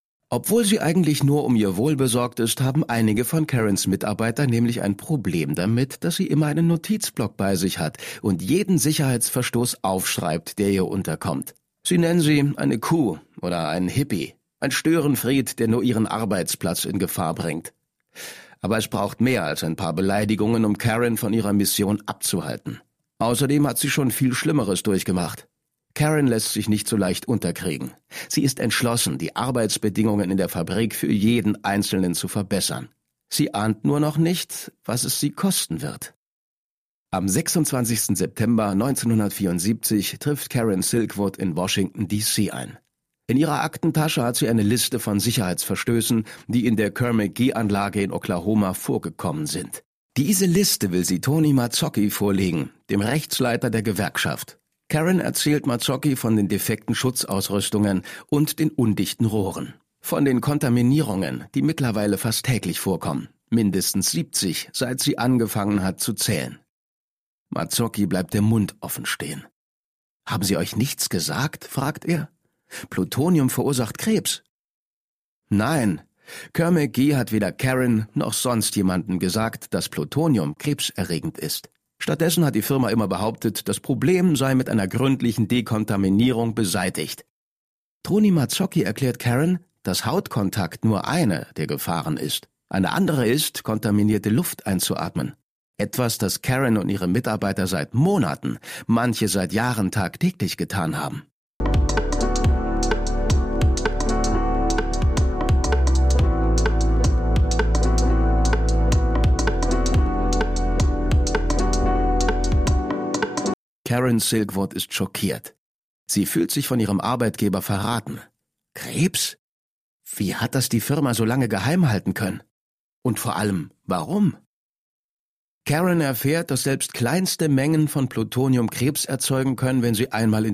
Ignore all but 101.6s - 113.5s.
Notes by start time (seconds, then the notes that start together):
Already playing: G1 A3 B3 D4 E4 F#4 A4 B4 D5 F#5
101.66 cross-stick
101.74 kick
101.89 cross-stick, closed hi-hat
101.97 D1, cross-stick
102.12 cross-stick, closed hi-hat
102.19 A3 B3 D4 F#4, closed hi-hat
102.36 closed hi-hat
102.41 D1 A3 C4, kick
102.46 E4 F#4
102.83 closed hi-hat
102.91 cross-stick
103.07 closed hi-hat
103.25 A3 C4
103.30 E4 F#4, kick, cross-stick, closed hi-hat
103.61 kick
103.77 closed hi-hat
103.85 cross-stick
104.00 cross-stick, closed hi-hat
104.06 A3 C4 E4, closed hi-hat
104.10 F#4
104.24 A3, closed hi-hat
104.29 D1 C4 E4
104.35 F#4
104.70 closed hi-hat
104.78 cross-stick
104.93 closed hi-hat
105.02 kick
105.12 A3 C4
105.17 E4 F#4, kick, cross-stick, closed hi-hat
105.41 cross-stick
105.49 kick
105.64 D2, cross-stick, closed hi-hat
105.72 C2, cross-stick
105.87 cross-stick, closed hi-hat
105.95 closed hi-hat
106.10 closed hi-hat
106.15 B3 C4
106.19 A1 E4 F#4, kick
106.58 closed hi-hat
106.66 cross-stick
106.81 closed hi-hat
107.00 B3 C4
107.04 E4, kick, cross-stick, closed hi-hat
107.08 F#4
107.36 kick
107.51 closed hi-hat
107.59 cross-stick
107.75 cross-stick, closed hi-hat
107.81 B3 C4 E4 F#4, closed hi-hat
107.98 closed hi-hat
108.02 B3 C4
108.06 A1 E4 F#4
108.45 closed hi-hat
108.53 cross-stick
108.69 closed hi-hat
108.87 B3 C4
108.92 E4 F#4, kick, cross-stick, closed hi-hat
109.15 cross-stick
109.24 kick
109.39 cross-stick, closed hi-hat
109.47 E1, cross-stick
109.63 cross-stick, closed hi-hat
109.68 B3 C4 E4, closed hi-hat
109.72 F#4
109.86 G3, closed hi-hat
109.92 E1 B3 D4, kick
109.97 F#4
110.33 closed hi-hat
110.41 cross-stick
110.56 closed hi-hat
110.75 G3 B3
110.80 D4 F#4, kick, cross-stick, closed hi-hat
111.11 kick
111.27 closed hi-hat
111.35 cross-stick
111.50 cross-stick, closed hi-hat
111.56 G3 B3 D4 F#4, closed hi-hat
111.73 closed hi-hat
111.78 E1 G3 B3
111.83 D4 F#4
112.21 closed hi-hat
112.28 cross-stick
112.44 closed hi-hat
112.52 kick
112.62 G3 B3
112.67 D4 F#4, kick, cross-stick, closed hi-hat
112.90 cross-stick
113.14 cross-stick, closed hi-hat
113.22 cross-stick
113.37 cross-stick, closed hi-hat
113.43 G3 B3 D4 F#4, closed hi-hat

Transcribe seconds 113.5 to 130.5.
Karen Silkwood ist schockiert. Sie fühlt sich von ihrem Arbeitgeber verraten. Krebs? Wie hat das die Firma so lange geheim halten können? Und vor allem, warum? Karen erfährt, dass selbst kleinste Mengen von Plutonium Krebs erzeugen können, wenn sie einmal in